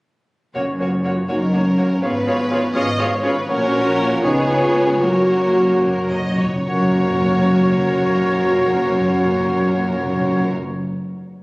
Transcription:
0.54 F#1 F#2 A#3 C#4 F#4 A#4 C#5 F#5
0.80 A#3 C#4 F#4 A#4 C#5 F#5
1.04 A#3 C#4 F4 F#4 A#4 C#5 F#5
1.28 F#1 F#2 A#3 C#4 D#4 F#4 A#4 C#5 F#5
1.53 A#3 C#4 F#4 A#4 C#5 F#5
1.77 A#3 C#4 F#4 A#4 C#5 F#5
2.02 G#1 G#2 B3 C#4 F4 G#4 B4 C#5 F5
2.26 C#4 F4 G#4 C#5 F5
2.51 C#4 F4 G#4 C#5 F5
2.74 G#1 G#2 C#4 F4 G#4 C#5 D#5 F5
2.98 C#4 F4 G#4 C#5 F5
3.23 C#4 F4 G#4 B4 C#5 F5
3.48 A#1 A#2 C#4 F#4 A#4 C#5 F#5
3.73 F#4
3.97 F4
4.22 C#2 C#3 B3 C#4 D#4 G#4 B4 C#5 G#5
4.48 F4
5.01 F#1 F#2 A#3 C#4 F#4 A#4 C#5 F#5
5.26 F#2
5.42 F#2
5.51 F#2
5.59 F#2
5.67 F#2
5.76 F#2
5.83 F#2 A#4
5.92 F#2
6.00 F#2
6.08 F#2 D#5
6.18 F#2
6.27 F#2
6.35 F#2 C#5
6.43 F#2
6.53 F#2
6.67 F#1 F#2 A#3 C#4 F#4 A#4 C#5 F#5
6.75 F#2
6.82 F#2
6.89 F#2
6.96 F#2
7.04 F#2
7.11 F#2
7.18 F#2
7.26 F#2
7.33 F#2
7.40 F#2
7.47 F#2
7.54 F#2
7.62 F#2
7.69 F#2
7.76 F#2
7.84 F#2
7.91 F#2
7.99 F#2
8.06 F#2
8.13 F#2
8.21 F#2
8.28 F#2
8.36 F#2
8.43 F#2
8.50 F#2
8.58 F#2
8.65 F#2
8.73 F#2
8.80 F#2
8.87 F#2
8.94 F#2
9.01 F#2
9.08 F#2
9.15 F#2
9.22 F#2
9.30 F#2
9.37 F#2
9.45 F#2
9.52 F#2
9.59 F#2
9.67 F#2
9.74 F#2
9.82 F#2
9.89 F#2
9.97 F#2
10.03 F#2
10.11 F#2
10.18 F#2
10.26 F#2
10.33 F#2
10.40 F#2
10.47 F#2

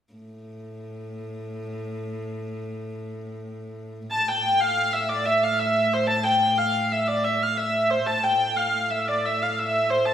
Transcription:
0.14 A2
4.11 A2 A5
4.28 G5
4.60 F5
4.93 E5
5.09 D5
5.25 E5
5.43 F5
5.59 E5
5.93 C5
6.07 A5
6.24 G5
6.57 F5
6.92 E5
7.08 D5
7.24 E5
7.42 F5
7.57 E5
7.90 C5
8.06 A2 A5
8.23 G5
8.56 F5
8.90 E5
9.08 D5
9.25 E5
9.42 F5
9.59 E5
9.90 C5
10.05 A5

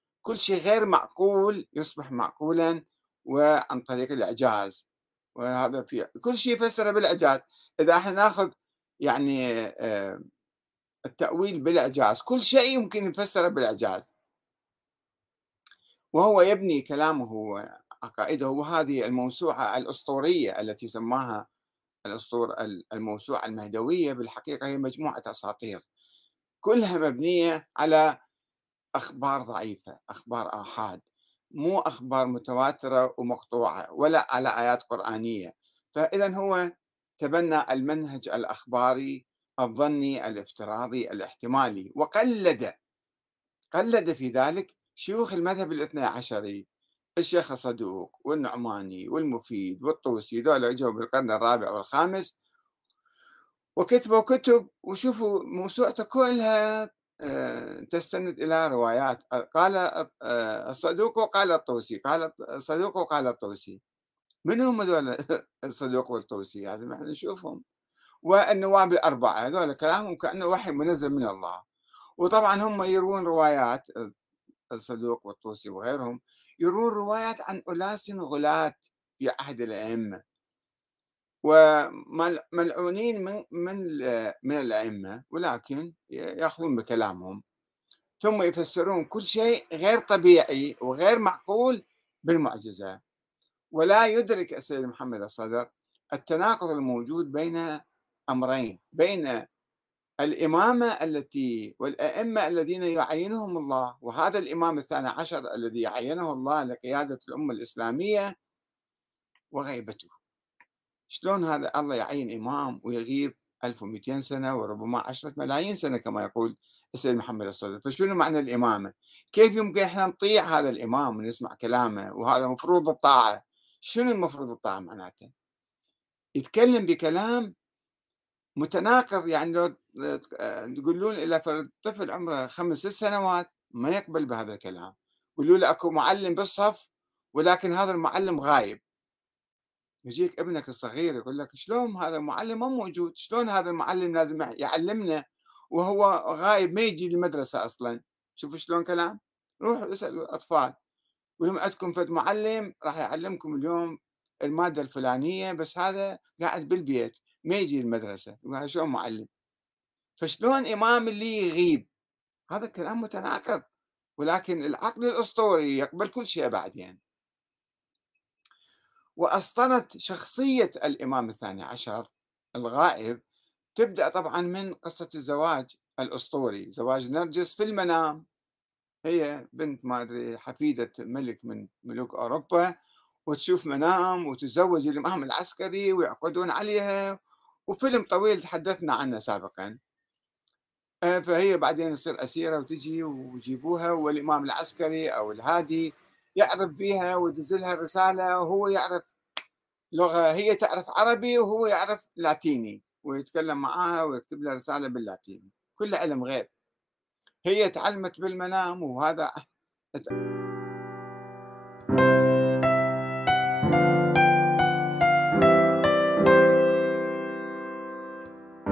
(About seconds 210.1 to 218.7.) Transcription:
Already playing: B2 G3 D4 G4
211.89 C3 G3 C4
211.95 E4 C5
212.63 E5
213.27 F#5
213.63 D3 F3
213.67 B3 D4
213.72 F5
214.15 G5
214.59 F#5
215.01 F5
215.32 E3 G3
215.37 C4 G4
215.42 E5
215.84 D5
216.17 E3 G3 C4
216.23 G4 C5
218.66 G2 G3

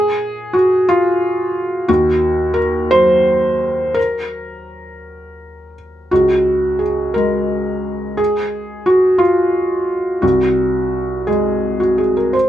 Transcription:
Already playing: A#3 G#4
0.53 F#4
0.89 F4
1.88 D#2 F#4
2.54 A#4
2.91 F#3 C5
3.94 A#4
6.11 C#2 F#4
6.79 G#4
7.14 G#3 A#4
8.17 G#4
8.86 F#4
9.18 F4
10.22 C2 F#4
11.27 G#3 G#4
11.80 F#4
11.98 G#4
12.17 A#4
12.33 C5

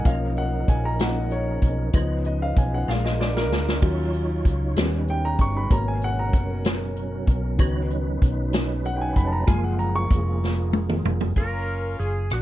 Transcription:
Already playing: A#3 D#5
0.04 B1 F3 A#3 C#4 D#4 A#4 F5, kick, closed hi-hat
0.37 F#5, closed hi-hat
0.68 A#1 G#5, kick, closed hi-hat
0.85 A#5
0.99 F3 A#3 C#4 D#4 F#5, snare, closed hi-hat
1.31 C#5, closed hi-hat
1.62 B1, kick, closed hi-hat
1.93 C#2 F3 B3 C#4 D#4 B4, kick, closed hi-hat
2.25 D#5, closed hi-hat
2.42 F5
2.57 B1 G#5, kick, closed hi-hat
2.74 F#5
2.87 A#1 G#3 A#3 D4 F4 A#4 F5, snare
3.05 D#5, snare
3.21 D5, snare
3.37 A#4, snare
3.50 D2, snare
3.68 snare
3.81 D#2 F#3 C#4 D#4 F4 C#5, kick, crash
4.13 closed hi-hat
4.45 C#2, kick, closed hi-hat
4.75 D#2 B2 F#3 G3 B3 C#4 D#4 B4, snare, closed hi-hat
4.83 G3
5.08 G5, closed hi-hat
5.25 A#5
5.39 G1 C#6, kick, closed hi-hat
5.57 B5
5.70 G#1 B2 D#3 F#3 A#3 B3 C#4 A#4 A#5, kick, closed hi-hat
5.88 G#5
6.02 F#5, closed hi-hat
6.19 A#5
6.33 F#1, kick, closed hi-hat
6.65 snare, closed hi-hat
6.96 closed hi-hat
7.27 B1, kick, closed hi-hat
7.58 C#2 D#3 F#3 B3 C#4 D#4 B4, kick, closed hi-hat
7.90 closed hi-hat
8.22 B1, kick, closed hi-hat
8.53 snare, closed hi-hat
8.85 F#5, closed hi-hat
8.96 G5
9.01 G#5
9.16 F1 B5, kick, closed hi-hat
9.27 A5
9.32 A#5
9.47 F#1 F3 G#3 A#3 F4 G#4 G#5, kick, closed hi-hat
9.64 F#5
9.79 A#5, closed hi-hat
9.96 C#6
10.11 F1, kick, closed hi-hat
10.44 snare
10.73 high tom
10.89 mid tom
11.05 F1, mid tom
11.21 floor tom
11.36 F#1 C#4 F4 A#4, kick, closed hi-hat
11.67 closed hi-hat
12.00 F#1 G#4, closed hi-hat
12.30 A#1 D4 F#4, cross-stick, closed hi-hat

